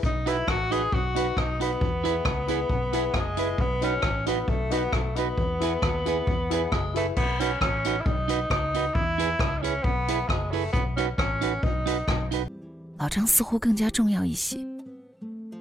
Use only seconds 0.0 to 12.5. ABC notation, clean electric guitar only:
X:1
M:4/4
L:1/16
Q:1/4=134
K:Bmix
V:1 name="Clean electric guitar"
z2 [DFB] z3 [DFB] z3 [DFB] z3 [DFB] z | z2 [EGB] z3 [EGB] z3 [EGB] z3 [EGB] z | z2 [DFB] z3 [DFB] z3 [DFB] z3 [DFB] z | z2 [EGB] z3 [EGB] z3 [EGB] z3 [EGB] z |
z2 [DFB] z3 [DFB] z3 [DFB] z3 [DFB] z | z2 [EGB] z3 [EGB] z3 [EGB] z3 [EGB] z | z2 [DFB] z3 [DFB] z3 [DFB] z3 [DFB] z |]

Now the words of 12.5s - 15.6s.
老张似乎更加重要一些。